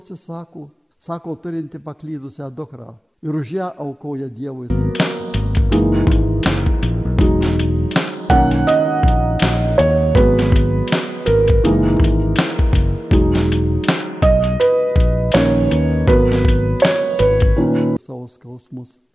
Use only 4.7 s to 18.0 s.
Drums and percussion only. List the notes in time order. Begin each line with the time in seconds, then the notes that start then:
4.95 closed hi-hat
5.00 snare
5.34 closed hi-hat
5.55 kick, closed hi-hat
5.72 closed hi-hat
6.07 kick
6.11 closed hi-hat
6.43 snare, closed hi-hat
6.66 kick
6.83 closed hi-hat
7.19 kick, closed hi-hat
7.42 snare, closed hi-hat
7.59 closed hi-hat
7.91 closed hi-hat
7.96 snare
8.30 kick, closed hi-hat
8.51 closed hi-hat
8.68 closed hi-hat
9.03 kick
9.08 closed hi-hat
9.40 snare, closed hi-hat
9.79 closed hi-hat
10.15 kick, closed hi-hat
10.39 snare, closed hi-hat
10.52 kick, closed hi-hat
10.88 closed hi-hat
10.92 snare
11.26 closed hi-hat
11.48 kick, closed hi-hat
11.65 closed hi-hat
12.00 kick
12.04 closed hi-hat
12.36 snare, closed hi-hat
12.59 kick
12.73 kick, closed hi-hat
13.11 kick, closed hi-hat
13.35 snare, closed hi-hat
13.52 closed hi-hat
13.84 closed hi-hat
13.89 snare
14.22 kick, closed hi-hat
14.44 closed hi-hat
14.61 closed hi-hat
14.96 kick
15.00 closed hi-hat
15.32 snare, closed hi-hat
15.71 closed hi-hat
16.08 kick, closed hi-hat
16.32 snare
16.45 kick, closed hi-hat
16.80 closed hi-hat
16.85 snare
17.19 closed hi-hat
17.40 kick, closed hi-hat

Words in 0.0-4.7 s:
atsisako? Sako turinti paklydusią dukrą ir už ją aukoja Dievui